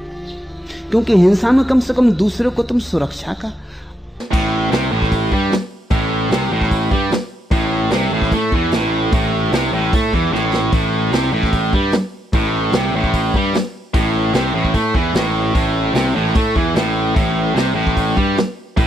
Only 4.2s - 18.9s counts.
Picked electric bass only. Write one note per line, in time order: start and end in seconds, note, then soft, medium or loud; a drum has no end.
4.33 4.69 A1 medium
4.72 4.90 C2 loud
4.92 5.29 A1 medium
5.31 5.50 G2 medium
5.50 muted picked electric bass stroke soft
5.91 6.28 A1 medium
6.30 6.49 C2 medium
6.50 6.88 A1 medium
6.91 7.10 G2 medium
7.11 muted picked electric bass stroke soft
7.51 7.89 A1 loud
7.91 8.10 C2 medium
8.12 8.30 A1 medium
8.31 8.50 A2 medium
8.52 8.70 E2 medium
8.72 9.09 A1 medium
9.12 9.49 A1 medium
9.52 9.70 C2 medium
9.72 9.90 A1 medium
9.93 10.11 A2 medium
10.13 10.31 E2 medium
10.32 10.69 A1 medium
10.73 11.10 A1 medium
11.12 11.31 C2 medium
11.33 11.70 A1 medium
11.73 11.91 G2 medium
11.92 muted picked electric bass stroke soft
12.33 12.70 A1 loud
12.72 12.91 C2 loud
12.92 13.30 A1 medium
13.34 13.52 G2 medium
13.53 muted picked electric bass stroke soft
13.94 14.32 A1 medium
14.34 14.53 C2 loud
14.54 14.73 A1 medium
14.74 14.93 A2 medium
14.95 15.13 E2 medium
15.13 15.52 A1 medium
15.55 15.92 A1 loud
15.94 16.13 C2 medium
16.15 16.34 A1 medium
16.35 16.54 A2 medium
16.56 16.74 E2 medium
16.75 17.13 A1 medium
17.16 17.54 A1 medium
17.55 17.74 C2 medium
17.75 18.13 A1 medium
18.16 18.35 G2 medium
18.36 muted picked electric bass stroke soft
18.78 18.87 A1 medium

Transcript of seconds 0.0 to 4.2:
क्योंकि हिंसा में कम से कम दूसरे को तुम सुरक्षा का